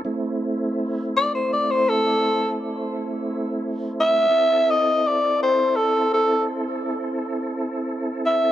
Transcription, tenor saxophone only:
X:1
M:12/8
L:1/16
Q:3/8=56
K:Am
V:1 name="Tenor saxophone"
z6 d c d c A4 z8 e2- | e2 ^d2 =d2 c2 A2 A2 z8 z2 e2 |]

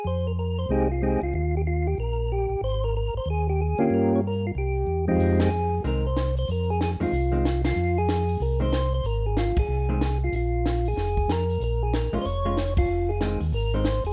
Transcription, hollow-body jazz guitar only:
X:1
M:4/4
L:1/8
Q:"Swing" 1/4=187
K:Fm
V:1 name="Hollow-body jazz guitar" clef=bass
z8 | z8 | z8 | z8 |
z4 [E,A,C] z3 | z3 [E,A,C] z [E,A,C] z2 | z4 z [E,A,C] z2 | z4 z [E,A,C] z2 |
z8 | z3 [A,DF] z [A,DF] z2 | z2 [E,A,C] z2 [E,A,C] z2 |]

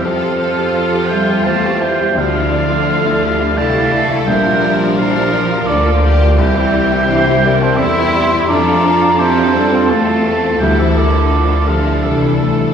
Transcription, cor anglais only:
X:1
M:3/4
L:1/16
Q:1/4=85
K:F
V:1 name="Cor anglais"
f6 g2 a2 g2 | f8 a4 | g3 z f4 d2 z2 | g6- g c e4 |
d4 c4 a4 | g e d4 f2 e4 |]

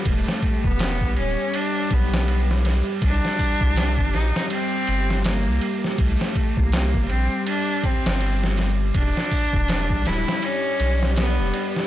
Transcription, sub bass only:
X:1
M:4/4
L:1/16
Q:"Swing 16ths" 1/4=81
K:Em
V:1 name="Sub bass" clef=bass
E,,, z2 E,,,2 B,,, D,,, z3 B,,,4- B,,, z | C,, z2 C,,2 G,,, ^A,,, z3 G,,,3 C,, z2 | C,, z2 C,,2 G,,, ^A,,, z4 G,,,4- G,,, | E,,, z2 E,,,2 B,,, D,,, z3 B,,,3 E,,, z2 |]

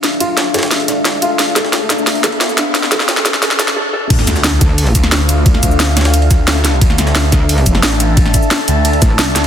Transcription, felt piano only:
X:1
M:4/4
L:1/8
Q:1/4=177
K:Dm
V:1 name="Felt piano"
z F z A z D z F | z A z D z A z D | z A z A A A A A | z8 |
z8 | z8 | z8 |]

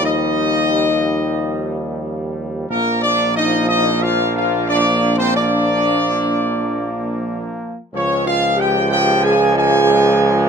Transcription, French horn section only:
X:1
M:4/4
L:1/16
Q:1/4=92
K:Bbmix
V:1 name="French horn section"
E12- E2 z2 | B,2 D2 E2 E2 F2 F2 D3 C | D12- D2 z2 | _D2 F2 G2 G2 A2 A6 |]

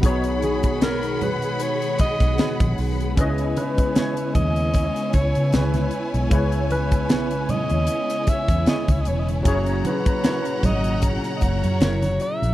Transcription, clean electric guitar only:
X:1
M:4/4
L:1/8
Q:"Swing 16ths" 1/4=76
K:C#dor
V:1 name="Clean electric guitar"
z2 [B,DGB] z3 [B,DGB] z | z2 [B,EGc] z3 [B,EGc] z | z2 [B,EGc] z3 [B,EGc] z | z2 [CEAc] z3 [CEAc] z |]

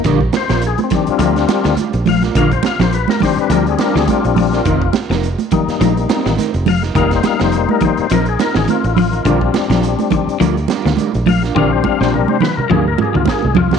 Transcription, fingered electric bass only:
X:1
M:4/4
L:1/16
Q:"Swing 16ths" 1/4=104
K:Bb
V:1 name="Fingered electric bass" clef=bass
B,,,2 z B,,,2 z3 D,,2 z D,, z B,,,3 | B,,,2 z B,,,2 z3 D,,2 z D,, z B,,,3 | F,,,2 z F,,,2 z3 B,,,2 z A,,, z F,,,3 | F,,,2 z F,,,2 z3 B,,,2 z A,,, z A,,,3 |
B,,,2 z B,,,2 z3 D,,2 z D,, z B,,,3 | B,,,2 z B,,,2 z3 D,,2 z D,, z C,,3 |]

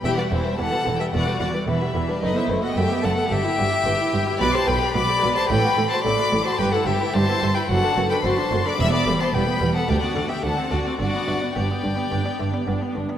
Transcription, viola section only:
X:1
M:4/4
L:1/16
Q:1/4=110
K:G
V:1 name="Viola section"
E, G, E, G, E, G, E, G, E, G, E, G, E, G, E, G, | A, B, A, B, A, B, A, B, G E G E G E G E | B G B G B G B G A F A F A F A F | G E G E G E G E F D F D F D F D |
G, B, G, B, G, B, G, B, D B, D B, D C D C | D B, D B, D B, D B, D B, D B, D B, D B, |]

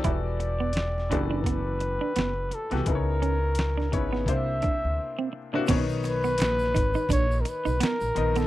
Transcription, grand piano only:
X:1
M:4/4
L:1/16
Q:"Swing 16ths" 1/4=85
K:Bm
V:1 name="Grand piano"
[E,B,FGAd]4- [E,B,FGAd] z [E,B,FGAd]6- [E,B,FGAd] z2 [E,B,FGAB] | [C,B,^DEBc]4- [C,B,DEBc] z [C,B,DEc]2 [=C,_B,=DE=c]6 z [C,B,DEF] | [^D,B,C^DBc]6- [D,B,CDBc] z6 z [D,B,D^A^d]2 |]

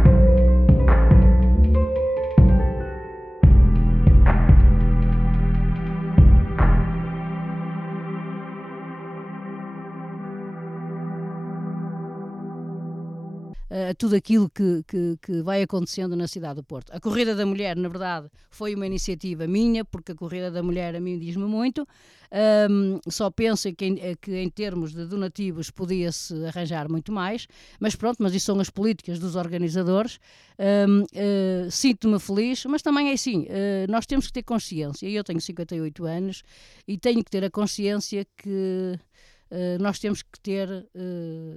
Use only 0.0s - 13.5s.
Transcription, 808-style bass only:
X:1
M:4/4
L:1/16
Q:1/4=142
K:Em
V:1 name="808-style bass" clef=bass
B,,,6 A,,,4 B,,,4 D,,2- | D,, z4 z B,,,2 z8 | E,,,6 E,,,4 E,,,6- | E,,,6 z4 E,,,2 z2 E,,,2 |
z16 | z16 | z16 | z16 |]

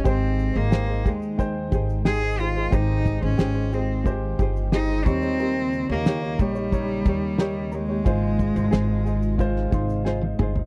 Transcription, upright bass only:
X:1
M:4/4
L:1/16
Q:1/4=90
K:Ab
V:1 name="Upright bass" clef=bass
A,,,3 A,,,3 E,,4 A,,,6 | A,,,3 A,,, A,,,6 G,,,4 E,,2- | E,,3 E,,3 B,,,4 E,,6 | A,,,3 A,,, A,,,6 A,,,4 G,,,2 |]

